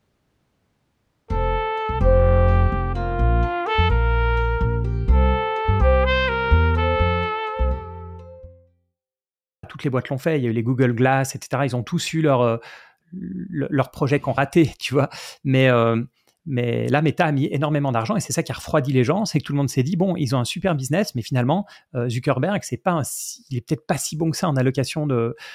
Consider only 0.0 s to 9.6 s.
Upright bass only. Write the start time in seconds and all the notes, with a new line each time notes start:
1.30 F1
1.89 C2
2.01 F1
2.72 F1
3.19 A#1
3.78 F2
3.89 A#1
4.61 A#1
5.08 C2
5.68 G2
5.80 C2
6.51 E2
6.99 F2
7.59 C2
7.71 F2
8.43 F2